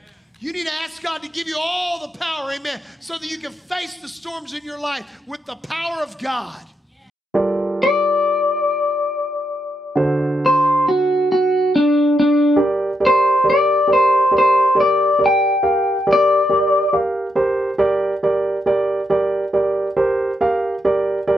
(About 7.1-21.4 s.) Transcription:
7.34 9.92 G3 soft
7.34 9.92 F4 soft
7.34 9.92 A4 soft
7.34 9.92 A#4 soft
7.34 9.92 D5 medium
7.83 10.38 D5 medium
9.96 12.53 D3 medium
9.96 12.54 F#4 soft
9.96 12.54 A4 soft
9.96 12.54 C5 medium
10.46 10.85 C5 medium
10.88 11.28 F#4 medium
11.32 11.72 F#4 medium
11.76 12.15 D4 medium
12.20 12.59 D4 medium
12.56 12.90 G4 medium
12.56 12.90 A#4 soft
12.56 12.90 D5 medium
13.00 13.34 G4 medium
13.00 13.34 A#4 soft
13.00 13.34 D5 medium
13.06 13.46 C5 medium
13.44 13.77 G4 soft
13.44 13.77 A#4 soft
13.44 13.77 D5 medium
13.50 13.90 D5 medium
13.88 14.21 G4 soft
13.88 14.21 A#4 soft
13.88 14.21 D5 soft
13.93 14.33 C5 medium
14.31 14.64 G4 soft
14.31 14.64 A#4 soft
14.31 14.65 D5 soft
14.38 14.78 C5 medium
14.75 15.08 G4 soft
14.75 15.08 A#4 soft
14.75 15.09 D5 medium
14.80 15.20 D5 medium
15.19 15.52 G4 soft
15.19 15.52 A#4 soft
15.19 15.52 D5 medium
15.26 16.07 G5 medium
15.63 15.95 G4 soft
15.63 15.95 A#4 soft
15.63 15.96 F5 medium
16.07 16.39 G4 medium
16.07 16.39 A#4 soft
16.07 16.39 D5 medium
16.13 16.94 D5 medium
16.49 16.82 G4 medium
16.49 16.82 A#4 soft
16.49 16.83 D5 medium
16.93 17.26 G4 soft
16.93 17.26 A#4 soft
16.93 17.26 F5 medium
17.35 17.69 G4 medium
17.35 17.69 A#4 soft
17.35 17.69 C5 medium
17.78 18.12 G4 medium
17.78 18.12 A#4 medium
17.78 18.12 D5 medium
18.23 18.56 G4 medium
18.23 18.56 A#4 medium
18.23 18.56 D5 medium
18.66 18.99 G4 medium
18.66 18.99 A#4 medium
18.66 19.00 D5 medium
19.10 19.43 G4 medium
19.10 19.43 A#4 medium
19.10 19.43 D5 medium
19.53 19.87 G4 medium
19.53 19.87 A#4 soft
19.53 19.87 D5 medium
19.97 20.30 G4 medium
19.97 20.30 A#4 medium
19.97 20.30 C5 medium
20.41 20.74 G4 medium
20.41 20.74 A#4 soft
20.41 20.74 F5 medium
20.85 21.18 G4 medium
20.85 21.18 A#4 medium
20.85 21.18 D5 medium
21.27 21.37 G4 medium
21.27 21.37 A#4 medium
21.27 21.37 D5 medium

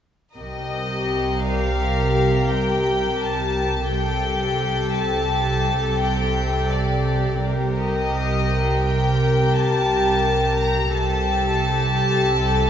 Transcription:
0.37 3.86 C2 soft
0.37 3.87 C3 soft
0.37 3.87 G4 soft
0.37 3.86 A#4 soft
0.37 3.87 A#4 soft
0.37 1.39 D#5 soft
0.37 3.87 G5 soft
1.43 3.51 D5 soft
1.43 2.50 F5 soft
2.49 3.20 G5 soft
3.21 3.91 A5 soft
3.90 7.39 C2 soft
3.90 7.40 C3 soft
3.90 7.39 G4 soft
3.90 7.40 G4 soft
3.90 7.43 A4 soft
3.90 7.40 A4 soft
3.90 4.94 G5 soft
3.90 7.40 G5 soft
4.62 6.70 G5 soft
4.96 6.02 A5 soft
6.02 6.72 G5 medium
6.73 7.44 D5 soft
7.43 10.92 C2 soft
7.43 10.93 C3 soft
7.43 10.93 G4 soft
7.43 10.93 A#4 soft
7.43 10.97 A#4 soft
7.43 10.93 G5 soft
7.79 8.81 D#5 medium
8.85 9.56 G5 soft
9.20 11.28 G5 soft
9.55 10.61 A5 medium
10.61 10.96 A#5 soft
10.96 12.69 C2 soft
10.96 12.69 C3 soft
10.96 12.69 G4 soft
10.96 12.69 A4 soft
10.96 12.69 G5 soft
10.96 12.69 A5 medium

